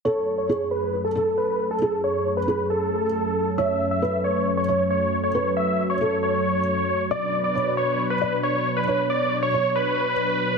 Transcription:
0.05 analog synth pad F#2 F#3 A3 C#4, felt piano A4, supersaw synth C#5
0.38 supersaw synth C#5
0.49 felt piano G#4
0.71 supersaw synth B4
1.04 supersaw synth A4
1.15 felt piano A4
1.38 supersaw synth B4
1.71 supersaw synth A4
1.82 felt piano G#4
2.04 supersaw synth C#5
2.37 supersaw synth B4
2.48 felt piano G#4
2.70 supersaw synth A4
3.58 felt piano C#5, supersaw synth E5
3.91 supersaw synth E5
4.02 felt piano B4
4.24 supersaw synth C#5
4.57 supersaw synth C#5
4.68 felt piano C#5
4.91 supersaw synth C#5
5.24 supersaw synth C#5
5.35 felt piano B4
5.57 supersaw synth E5
5.90 supersaw synth C#5
6.01 felt piano A4
6.23 supersaw synth C#5
7.11 analog synth pad B2 D4 B4, felt piano D5, supersaw synth D5
7.44 supersaw synth D5
7.55 felt piano C#5
7.77 supersaw synth C#5
8.10 supersaw synth B4
8.21 felt piano D5
8.43 supersaw synth C#5
8.77 supersaw synth B4
8.87 felt piano C#5, analog synth pad C#5
9.10 supersaw synth D5
9.43 supersaw synth C#5
9.54 felt piano C#5
9.76 supersaw synth B4

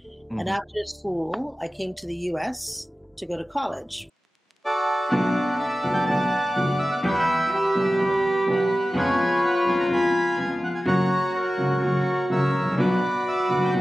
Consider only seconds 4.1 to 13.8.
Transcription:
4.65 bandoneon F#4 A4 D5
5.10 grand piano B1 B2 D3 A3 B3 F#4, upright bass B1, cello D4, bandoneon A4 D5 F#5
5.59 cello B3, bandoneon E5
5.83 grand piano F#1 F#2 D3 A3 B3 F#4, upright bass F#1, bandoneon F#5
5.94 bandoneon G5
6.06 grand piano B1 B2 D3 A3 B3 F#4, upright bass B1, bandoneon D5 F#5 A5
6.54 grand piano F#1 F#2 D3 A3 B3 F#4, upright bass F#1, bandoneon F#5
6.79 bandoneon E5
6.91 bandoneon F#5
7.03 grand piano E2 E3 G3 B3 G4, upright bass E2, cello E4, bandoneon G5
7.08 bandoneon B4 E5
7.13 bandoneon F#5
7.19 bandoneon G5
7.51 cello G4, bandoneon G4 B4 E5
7.75 grand piano B1 B2 E3 G3 B3 G4, upright bass B1
8.00 upright bass E2, grand piano E2 E3 G3 B3 G4
8.47 upright bass B1, grand piano B1 B2 E3 G3 B3 G4, bandoneon B4
8.53 bandoneon F#5
8.93 upright bass F2, grand piano F2 C#3 F3 G#3 B3 F4, cello F4, bandoneon B4 C#5
8.98 bandoneon G#5
9.45 bandoneon F#5
9.64 grand piano F2 C#3 F3 G#3 B3 F4, upright bass F2
9.69 bandoneon G#5
9.80 bandoneon A#5
9.88 grand piano F2 C#3 F3 G#3 B3 F4, upright bass F2
9.93 bandoneon G#5 B5
10.36 grand piano F2 C#3 F3 G#3 B3 F4, upright bass F2, bandoneon G#5
10.64 bandoneon F#5
10.75 bandoneon G#5
10.85 upright bass F#1, grand piano F#2 C#3 F#3 A#3 F#4, cello F#4, bandoneon C#5 F#5 A#5
11.34 bandoneon A#4 C#5 F#5
11.57 upright bass C#2, grand piano C#2 C#3 F#3 A#3 F#4
11.80 upright bass F#1, grand piano F#2 C#3 F#3 A#3 F#4, cello F#4
12.29 grand piano C#2 C#3 F#3 A#3 F#4, upright bass C#2, bandoneon A#4 C#5 E5
12.60 grand piano G#1, upright bass G#1
12.65 upright bass A1, grand piano A1
12.72 upright bass A#1, grand piano A#1
12.77 upright bass B1, grand piano B1 B2 D3 F#3 B3 F#4, cello F#4, bandoneon B4 D5 F#5
13.28 bandoneon E5
13.49 upright bass F#1, grand piano F#1 F#2 D3 F#3 B3 F#4, bandoneon F#5
13.65 bandoneon G5
13.73 grand piano B1 B2 D3 F#3 B3 F#4, upright bass B1

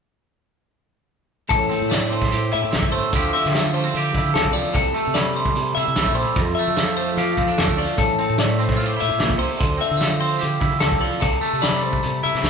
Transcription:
1.49 fingered electric bass A1, clean electric guitar A2 A4, kick, closed hi-hat
1.60 closed hi-hat
1.69 clean electric guitar C4, closed hi-hat
1.81 fingered electric bass A2, closed hi-hat
1.90 clean electric guitar A3 D5, snare, closed hi-hat
2.01 snare, closed hi-hat
2.11 clean electric guitar C4 C5, closed hi-hat
2.22 kick, snare, closed hi-hat
2.32 fingered electric bass A2, clean electric guitar G4, closed hi-hat
2.42 closed hi-hat
2.52 fingered electric bass A2, clean electric guitar E4 E5, closed hi-hat
2.62 fingered electric bass A2, closed hi-hat
2.71 fingered electric bass A1, clean electric guitar C4, snare, closed hi-hat
2.82 fingered electric bass G1, kick
2.91 clean electric guitar A3 C5, open hi-hat
3.03 closed hi-hat
3.12 fingered electric bass D2, clean electric guitar D3 F3 C4 E4 G4, kick, closed hi-hat
3.24 closed hi-hat
3.33 clean electric guitar C4 E5, closed hi-hat
3.44 fingered electric bass D3, snare, closed hi-hat
3.54 clean electric guitar F3, snare, closed hi-hat
3.64 closed hi-hat
3.74 clean electric guitar A3 C5, open hi-hat
3.84 clean electric guitar C4, closed hi-hat
3.94 fingered electric bass D3, clean electric guitar G4, closed hi-hat
4.05 closed hi-hat
4.15 fingered electric bass D3, clean electric guitar E4, kick, closed hi-hat
4.25 fingered electric bass D3, closed hi-hat
4.34 fingered electric bass D2, clean electric guitar C4 A4, snare, closed hi-hat
4.45 fingered electric bass C2, kick, closed hi-hat
4.53 clean electric guitar F3 D5, open hi-hat
4.65 closed hi-hat
4.73 fingered electric bass C2, clean electric guitar C3 A4, kick, closed hi-hat
4.84 closed hi-hat
4.94 clean electric guitar A3, closed hi-hat
5.04 fingered electric bass C3, closed hi-hat
5.14 clean electric guitar G3 D5, snare, closed hi-hat
5.25 closed hi-hat
5.35 clean electric guitar C5, closed hi-hat
5.45 kick, closed hi-hat
5.55 fingered electric bass C3, closed hi-hat
5.66 closed hi-hat
5.75 fingered electric bass C3, clean electric guitar E4 E5, closed hi-hat
5.85 fingered electric bass C3, closed hi-hat
5.95 fingered electric bass C2, clean electric guitar A3, snare, closed hi-hat
6.06 fingered electric bass A#1, kick, closed hi-hat
6.15 clean electric guitar G3 C5, open hi-hat
6.26 closed hi-hat
6.35 fingered electric bass F2, clean electric guitar F2, kick, closed hi-hat
6.46 closed hi-hat
6.55 clean electric guitar A3 E5, closed hi-hat
6.66 fingered electric bass F3, closed hi-hat
6.76 clean electric guitar F3, snare, closed hi-hat
6.87 closed hi-hat
6.97 clean electric guitar A3 C5, open hi-hat
7.07 closed hi-hat
7.17 fingered electric bass F3, clean electric guitar F4 G4, closed hi-hat
7.28 closed hi-hat
7.37 fingered electric bass F3, clean electric guitar C4, kick, closed hi-hat
7.46 fingered electric bass F3, clean electric guitar D4, closed hi-hat
7.58 fingered electric bass F2, clean electric guitar A3 A4, snare, closed hi-hat
7.68 fingered electric bass D2, kick, closed hi-hat
7.78 clean electric guitar F3 D5, open hi-hat
7.88 closed hi-hat
7.97 fingered electric bass A1, clean electric guitar A2 A4, kick, closed hi-hat
8.08 closed hi-hat
8.18 clean electric guitar C4, closed hi-hat
8.29 fingered electric bass A2, closed hi-hat
8.38 clean electric guitar A3 D5, snare, closed hi-hat
8.49 closed hi-hat
8.59 clean electric guitar C4 C5, closed hi-hat
8.69 kick, snare, closed hi-hat
8.77 clean electric guitar F4, closed hi-hat
8.81 fingered electric bass A2
8.86 clean electric guitar G4
8.90 closed hi-hat
8.97 clean electric guitar E4 E5, closed hi-hat
9.02 fingered electric bass A2
9.10 fingered electric bass A2, closed hi-hat
9.18 fingered electric bass A1, clean electric guitar A#2, snare, closed hi-hat
9.30 fingered electric bass C2, kick, snare, closed hi-hat
9.38 clean electric guitar C3 C5, open hi-hat
9.51 closed hi-hat
9.58 fingered electric bass D2, clean electric guitar D3, kick, closed hi-hat
9.71 closed hi-hat
9.77 clean electric guitar C4 E5, closed hi-hat
9.91 fingered electric bass D3, closed hi-hat
9.97 clean electric guitar F3, snare, closed hi-hat
10.11 closed hi-hat
10.20 clean electric guitar C4 C5, open hi-hat
10.31 closed hi-hat
10.39 fingered electric bass D3, clean electric guitar G4, closed hi-hat
10.51 closed hi-hat
10.60 fingered electric bass D3, clean electric guitar E4, kick, closed hi-hat
10.71 fingered electric bass D3, closed hi-hat
10.80 fingered electric bass D2, clean electric guitar C4 A4, snare, closed hi-hat
10.91 fingered electric bass C2, kick, closed hi-hat
11.00 clean electric guitar F3 D5, open hi-hat
11.12 closed hi-hat
11.20 fingered electric bass C2, clean electric guitar C3 A4, kick, closed hi-hat
11.33 closed hi-hat
11.41 clean electric guitar A3, closed hi-hat
11.53 fingered electric bass C3, closed hi-hat
11.62 clean electric guitar G3 D5, snare, closed hi-hat
11.73 snare, closed hi-hat
11.83 clean electric guitar C5, closed hi-hat
11.92 kick, closed hi-hat
12.03 fingered electric bass C3, closed hi-hat
12.14 closed hi-hat
12.23 fingered electric bass C3, clean electric guitar E4 E5, closed hi-hat
12.34 fingered electric bass C3, snare, closed hi-hat
12.43 fingered electric bass C2, clean electric guitar A3, snare, closed hi-hat

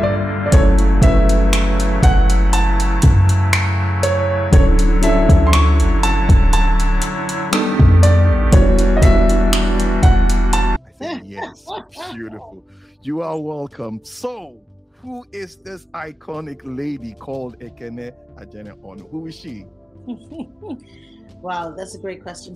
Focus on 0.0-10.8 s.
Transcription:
Already playing: 808-style bass G2, pipe organ D3 G3 A#3 F4, tine electric piano G3 A#3 D4 F4 A4
0.03 grand piano D5
0.46 grand piano D5
0.52 808-style bass F#1, pipe organ C#3 F#3 A3 E4, tine electric piano F#3 A3 C#4 E4 A4, grand piano C#5, kick, closed hi-hat
0.79 closed hi-hat
1.02 808-style bass F#1, tine electric piano F#3 A3 C#4 E4 B4, grand piano E5, kick, closed hi-hat
1.29 closed hi-hat
1.53 finger snap, closed hi-hat
1.80 closed hi-hat
2.03 808-style bass F#1, grand piano F#5, kick, closed hi-hat
2.30 closed hi-hat
2.53 grand piano A5, closed hi-hat
2.80 closed hi-hat
3.02 808-style bass F#2, kick, closed hi-hat
3.29 closed hi-hat
3.53 finger snap, closed hi-hat
4.03 grand piano C#5, closed hi-hat
4.51 808-style bass D1, pipe organ D3 E4 C#5, tine electric piano F#3 C#4 D4 E4 A4, grand piano C#5, kick, closed hi-hat
4.79 closed hi-hat
5.01 tine electric piano F#3 C#4 D4 E4 A4, grand piano E5, closed hi-hat
5.29 808-style bass D2, kick, closed hi-hat
5.47 grand piano C6
5.53 grand piano C#6, finger snap, closed hi-hat
5.80 808-style bass F#1, closed hi-hat
6.03 grand piano A5, closed hi-hat
6.29 808-style bass D1, kick, closed hi-hat
6.53 grand piano A5, closed hi-hat
6.80 closed hi-hat
7.02 closed hi-hat
7.29 closed hi-hat
7.52 pipe organ D#3 A3 B3 G4, tine electric piano G3 B3 D4 D#4 A4, finger snap, closed hi-hat
7.80 808-style bass F2, kick
8.03 grand piano D5, closed hi-hat
8.30 808-style bass A1
8.52 808-style bass E1, pipe organ E3 G3 D4 F#4, tine electric piano G3 B3 D4 E4 F#4, grand piano C#5, kick, closed hi-hat
8.79 closed hi-hat
8.97 grand piano D#5
9.02 808-style bass E1, tine electric piano G3 B3 D4 E4 F#4, grand piano E5, kick, closed hi-hat
9.29 closed hi-hat
9.53 finger snap, closed hi-hat
9.80 closed hi-hat
10.03 808-style bass E1, grand piano F#5, kick, closed hi-hat
10.30 closed hi-hat
10.53 grand piano A5, closed hi-hat

